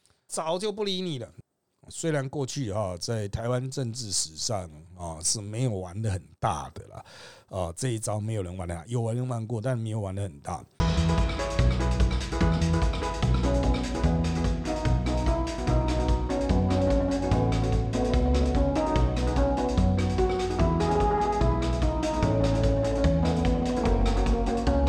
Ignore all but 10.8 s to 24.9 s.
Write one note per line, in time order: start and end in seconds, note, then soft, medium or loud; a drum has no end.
10.80 10.92 E2 medium
10.80 10.95 E4 medium
10.80 10.95 G#4 medium
10.80 10.95 B4 medium
10.88 cross-stick medium
10.97 11.12 E2 medium
10.97 closed hi-hat medium
11.08 11.27 E4 medium
11.08 11.27 G#4 medium
11.08 11.27 B4 medium
11.08 closed hi-hat medium
11.18 kick medium
11.18 closed hi-hat medium
11.29 cross-stick medium
11.38 11.63 E4 medium
11.38 11.63 G#4 medium
11.38 11.63 C#5 medium
11.38 closed hi-hat medium
11.50 closed hi-hat medium
11.59 12.20 B1 medium
11.59 kick loud
11.59 closed hi-hat medium
11.70 cross-stick medium
11.80 12.10 E4 medium
11.80 12.11 G#4 medium
11.80 12.11 B4 medium
11.80 closed hi-hat medium
11.91 closed hi-hat medium
12.00 kick medium
12.00 closed hi-hat medium
12.11 cross-stick medium
12.20 closed hi-hat medium
12.32 12.37 E4 medium
12.32 12.37 G#4 medium
12.32 12.37 B4 medium
12.32 closed hi-hat medium
12.41 12.56 E2 medium
12.41 12.59 E4 medium
12.41 12.59 G#4 medium
12.41 12.60 B4 medium
12.41 kick medium
12.41 closed hi-hat medium
12.52 cross-stick medium
12.61 12.76 E2 medium
12.61 closed hi-hat medium
12.73 12.91 E4 medium
12.73 12.91 G#4 medium
12.73 12.91 B4 medium
12.73 closed hi-hat medium
12.82 kick medium
12.82 closed hi-hat medium
12.93 cross-stick medium
13.02 13.26 E4 medium
13.02 13.26 G#4 medium
13.02 13.27 B4 medium
13.02 closed hi-hat medium
13.14 closed hi-hat medium
13.22 13.84 B1 medium
13.22 kick loud
13.22 closed hi-hat medium
13.34 cross-stick medium
13.43 13.53 C#4 medium
13.43 13.74 E4 medium
13.43 13.74 G#4 medium
13.43 13.74 B4 medium
13.43 closed hi-hat medium
13.54 closed hi-hat soft
13.63 14.04 B3 medium
13.63 kick medium
13.63 closed hi-hat medium
13.74 cross-stick medium
13.83 closed hi-hat medium
13.94 14.00 E4 medium
13.94 14.00 G#4 medium
13.94 14.01 B4 medium
13.94 closed hi-hat medium
14.03 14.65 E2 medium
14.03 14.22 B3 medium
14.03 14.67 B3 medium
14.03 14.23 E4 soft
14.03 14.23 G#4 medium
14.03 kick medium
14.03 closed hi-hat soft
14.24 cross-stick medium
14.24 closed hi-hat medium
14.35 14.54 B3 medium
14.35 14.54 E4 medium
14.35 14.54 G#4 medium
14.35 closed hi-hat medium
14.44 kick medium
14.44 closed hi-hat medium
14.64 14.89 B3 medium
14.64 15.05 D#4 medium
14.64 14.90 E4 medium
14.64 14.90 F#4 medium
14.64 closed hi-hat medium
14.76 closed hi-hat medium
14.85 15.47 B1 medium
14.85 kick medium
14.85 closed hi-hat medium
15.06 15.37 B3 medium
15.06 15.28 D#4 medium
15.06 15.38 E4 medium
15.06 15.38 G#4 medium
15.06 cross-stick medium
15.06 closed hi-hat medium
15.17 closed hi-hat soft
15.26 15.65 E4 medium
15.26 kick medium
15.26 closed hi-hat medium
15.47 closed hi-hat medium
15.58 15.64 B3 medium
15.58 15.64 E4 medium
15.58 15.64 F#4 medium
15.58 closed hi-hat soft
15.66 16.29 B1 medium
15.66 15.86 B3 medium
15.66 15.86 D#4 medium
15.66 15.88 D#4 medium
15.66 15.86 F#4 medium
15.66 kick medium
15.66 closed hi-hat medium
15.88 16.27 D#4 medium
15.88 cross-stick medium
15.88 closed hi-hat medium
15.98 16.17 B3 medium
15.98 16.17 D#4 medium
15.98 16.17 F#4 medium
15.98 closed hi-hat medium
16.08 kick medium
16.08 closed hi-hat soft
16.29 16.54 B3 medium
16.29 16.50 C#4 medium
16.29 16.54 D#4 medium
16.29 16.54 F#4 medium
16.29 closed hi-hat medium
16.41 closed hi-hat medium
16.49 17.11 F#2 medium
16.49 16.71 B3 medium
16.49 kick medium
16.49 closed hi-hat soft
16.69 17.01 B3 medium
16.69 16.79 C#4 medium
16.69 17.01 D#4 medium
16.69 17.02 F#4 medium
16.69 cross-stick medium
16.69 closed hi-hat medium
16.80 16.86 C#4 soft
16.80 closed hi-hat soft
16.88 16.92 C#4 medium
16.88 kick medium
16.88 closed hi-hat soft
16.94 16.99 C#4 medium
17.01 17.07 C#4 medium
17.09 17.14 C#4 medium
17.09 closed hi-hat medium
17.15 17.23 C#4 medium
17.22 17.28 B3 medium
17.22 17.28 D#4 medium
17.22 17.28 F#4 medium
17.22 closed hi-hat soft
17.31 17.93 A1 medium
17.31 17.51 A3 medium
17.31 17.94 B3 medium
17.31 17.51 C#4 medium
17.31 17.51 F#4 medium
17.31 kick medium
17.31 closed hi-hat medium
17.52 cross-stick medium
17.52 closed hi-hat medium
17.62 17.81 A3 medium
17.62 17.81 C#4 medium
17.62 17.81 F#4 medium
17.62 closed hi-hat medium
17.72 kick medium
17.72 closed hi-hat medium
17.93 18.18 A3 medium
17.93 18.01 B3 medium
17.93 18.19 C#4 medium
17.93 18.19 F#4 medium
17.93 closed hi-hat medium
18.02 18.09 B3 medium
18.02 closed hi-hat soft
18.10 18.75 C#2 medium
18.10 18.16 B3 medium
18.10 kick medium
18.10 closed hi-hat medium
18.17 18.24 B3 medium
18.25 18.32 B3 medium
18.33 18.65 A3 medium
18.33 18.40 B3 soft
18.33 18.66 C#4 medium
18.33 18.66 F#4 medium
18.33 cross-stick medium
18.33 closed hi-hat medium
18.41 18.48 B3 medium
18.45 closed hi-hat medium
18.55 18.65 C#4 medium
18.55 kick medium
18.55 closed hi-hat soft
18.75 19.18 D#4 medium
18.75 closed hi-hat medium
18.86 18.92 A3 medium
18.86 18.92 C#4 medium
18.86 18.92 F#4 medium
18.86 closed hi-hat medium
18.94 19.57 B1 medium
18.94 19.13 B3 medium
18.94 19.14 D#4 medium
18.94 19.14 F#4 medium
18.94 kick loud
18.94 closed hi-hat medium
19.16 19.37 B3 medium
19.16 cross-stick medium
19.16 closed hi-hat medium
19.27 19.45 B3 medium
19.27 19.45 D#4 medium
19.27 19.45 G#4 medium
19.27 closed hi-hat medium
19.36 19.58 C#4 medium
19.36 kick medium
19.36 closed hi-hat medium
19.57 19.82 B3 medium
19.57 19.96 B3 medium
19.57 19.82 D#4 medium
19.57 19.82 F#4 medium
19.57 closed hi-hat medium
19.68 closed hi-hat soft
19.77 20.39 F#2 medium
19.77 kick medium
19.77 closed hi-hat medium
19.97 20.29 B3 medium
19.97 20.29 D#4 medium
19.97 20.29 F#4 medium
19.97 cross-stick medium
19.97 closed hi-hat medium
20.09 closed hi-hat soft
20.18 20.60 F#4 medium
20.18 kick medium
20.18 closed hi-hat soft
20.29 cross-stick medium
20.39 cross-stick medium
20.39 closed hi-hat medium
20.49 20.55 B3 medium
20.49 20.55 D#4 medium
20.49 20.56 G#4 medium
20.49 closed hi-hat soft
20.58 21.21 E2 medium
20.58 20.77 G#3 medium
20.58 20.78 B3 medium
20.58 20.80 E4 medium
20.58 20.78 E4 medium
20.58 kick medium
20.58 closed hi-hat soft
20.80 20.87 G#4 medium
20.80 cross-stick medium
20.80 closed hi-hat medium
20.88 21.08 G#3 medium
20.88 21.09 B3 medium
20.88 21.09 C#4 medium
20.88 20.94 G#4 medium
20.88 closed hi-hat medium
20.95 21.01 G#4 medium
21.00 21.10 G#4 medium
21.00 kick medium
21.00 closed hi-hat medium
21.11 21.17 G#4 medium
21.18 21.45 G#3 medium
21.18 21.45 B3 medium
21.18 21.45 E4 medium
21.18 21.24 G#4 medium
21.18 closed hi-hat medium
21.25 21.32 G#4 medium
21.32 closed hi-hat medium
21.41 22.02 B1 medium
21.41 21.79 E4 medium
21.41 kick loud
21.41 closed hi-hat medium
21.60 21.92 G#3 medium
21.60 21.93 B3 medium
21.60 21.93 E4 medium
21.60 cross-stick medium
21.60 closed hi-hat medium
21.72 closed hi-hat medium
21.82 22.02 D#4 medium
21.82 kick medium
21.82 closed hi-hat medium
22.02 22.22 D#4 medium
22.02 closed hi-hat medium
22.12 22.18 G#3 medium
22.12 22.19 B3 medium
22.12 22.19 E4 medium
22.12 closed hi-hat medium
22.22 22.84 A1 medium
22.22 22.41 A3 medium
22.22 22.41 C#4 medium
22.22 22.31 C#4 medium
22.22 22.42 E4 medium
22.22 kick loud
22.22 closed hi-hat medium
22.32 22.39 C#4 medium
22.40 22.44 C#4 medium
22.40 cross-stick medium
22.40 closed hi-hat medium
22.46 22.53 C#4 soft
22.53 22.72 A3 medium
22.53 22.72 C#4 medium
22.53 22.60 C#4 soft
22.53 22.72 E4 medium
22.53 closed hi-hat medium
22.61 22.67 C#4 soft
22.61 kick medium
22.61 closed hi-hat medium
22.69 22.76 C#4 medium
22.77 22.82 C#4 medium
22.83 23.08 A3 medium
22.83 22.91 C#4 medium
22.83 23.08 C#4 medium
22.83 23.09 E4 medium
22.83 closed hi-hat medium
22.92 22.96 C#4 medium
22.92 closed hi-hat soft
22.98 23.03 C#4 medium
23.04 23.66 E2 medium
23.04 23.13 C#4 medium
23.04 kick loud
23.04 closed hi-hat medium
23.23 23.56 A3 medium
23.23 23.31 B3 medium
23.23 23.56 C#4 medium
23.23 23.56 E4 medium
23.23 cross-stick medium
23.23 closed hi-hat medium
23.32 23.37 B3 medium
23.36 23.46 B3 medium
23.36 closed hi-hat soft
23.45 23.53 B3 medium
23.45 kick medium
23.45 closed hi-hat medium
23.55 23.61 B3 medium
23.62 23.68 B3 medium
23.62 closed hi-hat medium
23.69 23.78 B3 medium
23.76 23.82 A3 medium
23.76 23.82 C#4 medium
23.76 23.83 E4 medium
23.76 closed hi-hat soft
23.84 24.47 F#1 medium
23.84 23.91 A#3 medium
23.84 24.05 A#3 medium
23.84 24.05 C#4 medium
23.84 24.05 F#4 medium
23.84 kick medium
23.84 closed hi-hat medium
23.93 24.00 A#3 medium
24.01 24.07 A#3 medium
24.06 24.15 A#3 medium
24.06 cross-stick medium
24.06 closed hi-hat medium
24.16 24.21 A#3 medium
24.16 24.35 A#3 medium
24.16 24.35 C#4 medium
24.16 24.36 F#4 medium
24.16 closed hi-hat medium
24.23 24.29 A#3 soft
24.23 kick medium
24.23 closed hi-hat medium
24.30 24.39 A#3 medium
24.46 24.72 A#3 medium
24.46 24.56 A#3 medium
24.46 24.72 C#4 medium
24.46 24.72 F#4 medium
24.46 closed hi-hat medium
24.57 closed hi-hat soft
24.66 24.89 C#2 medium
24.66 24.86 C#4 medium
24.66 kick loud
24.66 closed hi-hat medium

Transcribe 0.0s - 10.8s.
早就不理你了。”虽然过去啊，在台湾政治史上啊是没有玩的很大的啦，啊这一招没有人玩的，有玩人玩过，但没有玩的很大